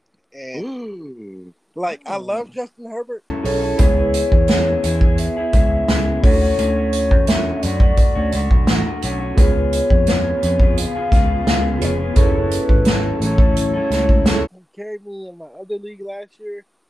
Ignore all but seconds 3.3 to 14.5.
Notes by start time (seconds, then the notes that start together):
Already playing: F#3 C#4 E4 G#4 A4 C#5
3.43 B1 F#3 C#4 E4 G#4 A4 C#5, open hi-hat
3.61 C#4 E4 A4
3.76 C#2 C#3 B3 E4 G#4 B4 C#5, kick, closed hi-hat
3.82 C#5
3.95 B3 E4 G#4
4.14 closed hi-hat
4.32 E2, kick
4.48 C#3 B3 E4 G#4, snare, closed hi-hat
4.83 E2 C#3 B3 E4 G#4, closed hi-hat
5.01 B3 E4 G#4, kick
5.18 E5, closed hi-hat
5.37 B3 E4 G#4
5.53 C#2 C#3 B3 E4 G#4, kick, closed hi-hat
5.88 C#2 C#3 B3 E4 G#4, snare, closed hi-hat
6.21 D2 D3 A3 E4 F#4 A4 C#5, kick, open hi-hat
6.25 C#4 F#4
6.42 A3 C#4 F#4
6.58 D2 D3 A3 C#4 F#4, closed hi-hat
6.76 A3 C#4 F#4
6.93 closed hi-hat
7.11 E2, kick
7.27 D3 A3 C#4 F#4 E5, snare, closed hi-hat
7.57 E5
7.62 F#2 D3 A3 C#4 F#4 D5, closed hi-hat
7.80 A3 F#4, kick
7.97 kick, closed hi-hat
8.15 D2 A3 C#4 F#4
8.32 C#2 D3 A3 F#4, closed hi-hat
8.51 B1, kick
8.67 A1 D3 A3 F#4, snare, closed hi-hat
9.02 B1 D3 A3 C#4 F#4, closed hi-hat
9.20 A3 C#4 F#4
9.35 C#2 C#3 B3 F4 G#4 B4, kick, closed hi-hat
9.39 F4 G#4 C#5
9.55 B3 F4 G#4
9.73 closed hi-hat
9.90 F2, kick
10.07 C#3 B3 F4 G#4, snare, closed hi-hat
10.42 F2 C#3 B3 F4 G#4, closed hi-hat
10.60 B3 F4 G#4, kick
10.78 F5, closed hi-hat
10.95 B3 F4 G#4
11.12 C#2 C#3 B3 F4 G#4, kick, snare, closed hi-hat
11.47 C#2 C#3 B3 F4 G#4, snare, closed hi-hat
11.79 F1 C#3 B3 F4 G#4 B4 C#5, closed hi-hat
11.84 F4 G#4 C#5
12.00 B3 F4 G#4
12.14 F#1 F#3 C#4 E4 G#4 A4, kick, closed hi-hat
12.18 A3 E4 A4 B4 C#5
12.35 C#4 E4 A4
12.51 closed hi-hat
12.69 G#1, kick
12.85 F#3 C#4 E4, snare, closed hi-hat
12.89 A4
13.20 A1 F#3 C#4 C#5, closed hi-hat
13.24 E4 A4
13.38 C#4 E4 A4, kick
13.57 C#5, closed hi-hat
13.74 C#4 E4 A4
13.90 C#2 F#3 C#4 E4 A4, snare, closed hi-hat
14.09 kick
14.24 F#3 C#4 E4 G#4 A4 C#5, snare, closed hi-hat